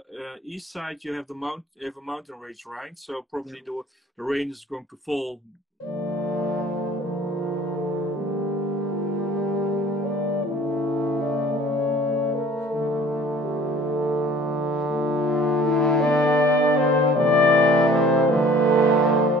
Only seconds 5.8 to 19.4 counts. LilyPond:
<<
  \new Staff \with { instrumentName = "French horn" } { \time 6/8 \key d \minor \tempo 4. = 53 d''4 c''8 bes'4 a'8 | g'4 f'8 g'4 d''8 | e'4 d''8 cis''4 bes'8 | a'4 g'8 a'4 r8 |
\key d \dorian f'4 e'8 d''4 c''8 | d''4 c''8 b'4 c''8 | }
  \new Staff \with { instrumentName = "French horn" } { \time 6/8 \key d \minor a4. f4. | bes2. | a2~ a8 r8 | f2. |
\key d \dorian a4. b4. | a4. a4. | }
  \new Staff \with { instrumentName = "French horn" } { \clef bass \time 6/8 \key d \minor f4. f4. | g2. | a4. a4.~ | a2~ a8 r8 |
\key d \dorian d2. | e4. f4. | }
  \new Staff \with { instrumentName = "French horn" } { \clef bass \time 6/8 \key d \minor d2.~ | d2. | cis2~ cis8 r8 | d2.~ |
\key d \dorian d2. | c4. d4. | }
>>